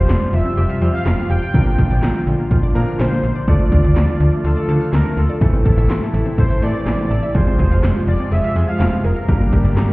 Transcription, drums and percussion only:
0.09 snare loud
0.09 clap loud
0.09 closed hi-hat medium
0.33 closed hi-hat medium
0.58 closed hi-hat medium
0.82 closed hi-hat medium
1.06 snare loud
1.06 clap loud
1.06 closed hi-hat medium
1.30 open hi-hat medium
1.54 kick loud
1.54 closed hi-hat medium
1.78 kick medium
1.78 closed hi-hat medium
2.03 snare loud
2.03 clap loud
2.03 closed hi-hat medium
2.27 closed hi-hat medium
2.51 kick loud
2.51 closed hi-hat medium
2.75 closed hi-hat medium
2.99 snare loud
2.99 clap loud
2.99 closed hi-hat medium
3.24 open hi-hat medium
3.48 kick loud
3.48 closed hi-hat medium
3.72 kick medium
3.72 closed hi-hat medium
3.96 snare loud
3.96 clap loud
3.96 closed hi-hat medium
4.20 closed hi-hat medium
4.45 closed hi-hat medium
4.69 closed hi-hat medium
4.93 snare loud
4.93 clap loud
4.93 closed hi-hat medium
5.17 open hi-hat medium
5.41 kick loud
5.41 closed hi-hat medium
5.66 kick medium
5.66 closed hi-hat medium
5.90 snare loud
5.90 clap loud
5.90 closed hi-hat medium
6.14 closed hi-hat medium
6.38 kick loud
6.38 closed hi-hat medium
6.63 closed hi-hat medium
6.86 snare loud
6.86 clap loud
6.86 closed hi-hat medium
7.11 open hi-hat medium
7.35 kick loud
7.35 closed hi-hat medium
7.59 kick medium
7.59 closed hi-hat medium
7.83 snare loud
7.83 clap loud
7.83 closed hi-hat medium
8.08 closed hi-hat medium
8.32 closed hi-hat medium
8.56 closed hi-hat medium
8.80 snare loud
8.80 clap loud
8.80 closed hi-hat medium
9.04 open hi-hat medium
9.29 kick loud
9.29 closed hi-hat medium
9.53 kick medium
9.53 closed hi-hat medium
9.77 snare loud
9.77 clap loud
9.77 closed hi-hat medium

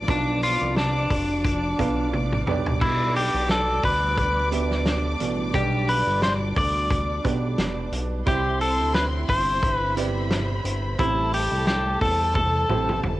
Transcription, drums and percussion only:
0.08 kick loud
0.08 hi-hat pedal medium
0.08 open hi-hat medium
0.42 hi-hat pedal medium
0.42 open hi-hat medium
0.76 snare loud
0.76 hi-hat pedal medium
0.76 open hi-hat medium
1.11 kick medium
1.11 hi-hat pedal medium
1.11 open hi-hat medium
1.45 kick medium
1.45 hi-hat pedal medium
1.45 open hi-hat loud
1.79 kick medium
1.79 hi-hat pedal medium
1.79 open hi-hat medium
2.13 high tom medium
2.32 mid tom medium
2.47 mid tom medium
2.66 floor tom medium
2.81 kick loud
2.81 crash medium
3.16 hi-hat pedal medium
3.16 open hi-hat medium
3.49 snare loud
3.49 hi-hat pedal medium
3.49 open hi-hat medium
3.84 kick medium
3.84 hi-hat pedal medium
3.84 open hi-hat medium
4.18 kick medium
4.18 hi-hat pedal medium
4.18 open hi-hat loud
4.52 hi-hat pedal medium
4.52 open hi-hat medium
4.71 snare soft
4.86 snare loud
4.86 hi-hat pedal medium
4.86 open hi-hat medium
5.20 hi-hat pedal medium
5.20 open hi-hat medium
5.54 kick loud
5.54 hi-hat pedal medium
5.54 open hi-hat medium
5.88 hi-hat pedal medium
5.88 open hi-hat medium
6.22 snare loud
6.22 hi-hat pedal medium
6.22 open hi-hat medium
6.56 kick medium
6.56 hi-hat pedal medium
6.56 open hi-hat medium
6.90 kick medium
6.90 hi-hat pedal medium
6.90 open hi-hat loud
7.24 kick medium
7.24 hi-hat pedal medium
7.24 open hi-hat medium
7.58 snare loud
7.58 hi-hat pedal medium
7.58 open hi-hat medium
7.92 hi-hat pedal medium
7.92 open hi-hat medium
8.26 kick loud
8.26 hi-hat pedal medium
8.26 open hi-hat medium
8.60 hi-hat pedal medium
8.60 open hi-hat medium
8.94 snare loud
8.94 hi-hat pedal medium
8.94 open hi-hat medium
9.29 kick medium
9.29 hi-hat pedal medium
9.29 open hi-hat medium
9.63 kick loud
9.63 hi-hat pedal medium
9.63 open hi-hat loud
9.97 hi-hat pedal medium
9.97 open hi-hat medium
10.31 snare loud
10.31 hi-hat pedal medium
10.31 open hi-hat medium
10.65 hi-hat pedal medium
10.65 open hi-hat medium
10.99 kick loud
10.99 hi-hat pedal medium
10.99 open hi-hat medium
11.33 hi-hat pedal medium
11.33 open hi-hat medium
11.67 snare loud
11.67 hi-hat pedal medium
11.67 open hi-hat medium
12.01 kick medium
12.01 hi-hat pedal medium
12.01 open hi-hat medium
12.35 kick medium
12.35 high tom medium
12.70 mid tom medium
12.89 mid tom medium
13.03 mid tom medium

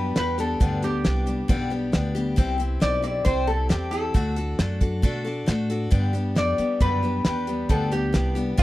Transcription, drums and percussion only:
0.16 snare loud
0.16 closed hi-hat medium
0.39 closed hi-hat medium
0.61 kick loud
0.61 closed hi-hat medium
0.83 closed hi-hat medium
1.05 snare loud
1.05 closed hi-hat medium
1.27 closed hi-hat medium
1.49 kick loud
1.49 closed hi-hat medium
1.93 snare loud
1.93 closed hi-hat medium
2.16 closed hi-hat medium
2.38 kick loud
2.38 closed hi-hat medium
2.60 closed hi-hat medium
2.82 snare loud
2.82 closed hi-hat medium
3.04 closed hi-hat medium
3.26 kick medium
3.26 closed hi-hat medium
3.70 snare loud
3.70 closed hi-hat medium
3.93 closed hi-hat medium
4.14 kick loud
4.14 closed hi-hat medium
4.36 closed hi-hat medium
4.59 snare loud
4.59 closed hi-hat medium
4.81 kick medium
4.81 closed hi-hat medium
5.03 kick medium
5.03 closed hi-hat medium
5.48 snare loud
5.48 closed hi-hat medium
5.70 closed hi-hat medium
5.92 kick loud
5.92 closed hi-hat medium
6.15 closed hi-hat medium
6.36 snare loud
6.36 closed hi-hat medium
6.58 closed hi-hat medium
6.80 kick loud
6.80 closed hi-hat medium
7.25 snare loud
7.25 closed hi-hat medium
7.47 closed hi-hat medium
7.69 kick loud
7.69 closed hi-hat medium
7.92 closed hi-hat medium
8.14 snare loud
8.14 closed hi-hat medium
8.36 closed hi-hat medium
8.58 kick loud
8.58 closed hi-hat medium

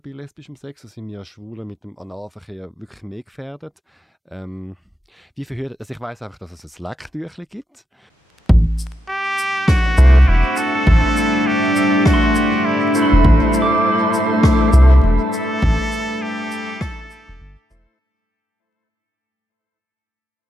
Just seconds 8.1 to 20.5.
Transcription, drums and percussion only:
8.49 kick medium
8.79 shaker medium
9.38 shaker medium
9.68 kick medium
9.68 cross-stick medium
9.98 shaker medium
10.56 shaker medium
10.87 kick loud
11.17 shaker medium
11.76 shaker medium
12.05 kick loud
12.05 cross-stick medium
12.35 shaker medium
12.95 shaker medium
13.25 kick medium
13.53 shaker medium
14.14 shaker medium
14.43 kick loud
14.43 cross-stick medium
14.73 shaker medium
15.33 shaker medium
15.62 kick loud
15.92 shaker medium
16.51 shaker medium
16.81 kick loud
16.81 cross-stick loud
17.10 shaker medium
17.70 shaker medium

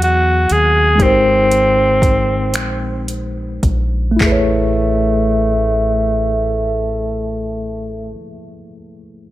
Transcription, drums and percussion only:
0.02 closed hi-hat soft
0.50 closed hi-hat soft
0.99 kick medium
0.99 closed hi-hat medium
1.51 closed hi-hat soft
2.02 kick medium
2.02 closed hi-hat soft
2.54 finger snap medium
2.54 closed hi-hat medium
3.08 closed hi-hat soft
3.63 kick medium
3.63 closed hi-hat soft
4.21 kick medium
4.21 clap medium
4.21 floor tom medium

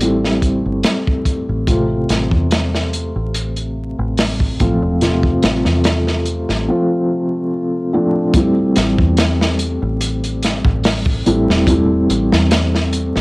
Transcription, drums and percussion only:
0.01 closed hi-hat medium
0.24 snare soft
0.42 kick medium
0.42 closed hi-hat medium
0.83 snare loud
0.83 closed hi-hat medium
1.07 kick medium
1.25 kick medium
1.25 closed hi-hat medium
1.67 kick loud
1.67 closed hi-hat medium
2.09 snare soft
2.09 closed hi-hat medium
2.32 kick medium
2.51 snare loud
2.51 closed hi-hat medium
2.75 snare soft
2.93 closed hi-hat medium
3.34 closed hi-hat medium
3.56 closed hi-hat soft
4.17 snare loud
4.17 open hi-hat medium
4.40 kick medium
4.60 kick medium
4.60 closed hi-hat medium
5.01 snare soft
5.01 closed hi-hat medium
5.23 kick medium
5.42 snare loud
5.42 closed hi-hat medium
5.65 snare soft
5.84 snare loud
5.84 closed hi-hat medium
6.07 snare soft
6.25 closed hi-hat medium
6.49 snare soft
8.34 kick loud
8.34 closed hi-hat medium
8.76 snare soft
8.76 closed hi-hat medium
8.98 kick loud
9.17 snare loud
9.17 closed hi-hat medium
9.41 snare medium
9.59 closed hi-hat medium
10.01 closed hi-hat medium
10.24 closed hi-hat soft
10.43 snare soft
10.43 closed hi-hat medium
10.65 kick medium
10.84 snare loud
10.84 open hi-hat medium
11.06 kick medium
11.26 closed hi-hat medium
11.50 snare soft
11.67 kick loud
11.67 closed hi-hat medium
12.10 closed hi-hat medium
12.32 snare medium
12.51 snare loud
12.51 closed hi-hat medium
12.75 snare soft
12.93 closed hi-hat medium
13.16 snare soft

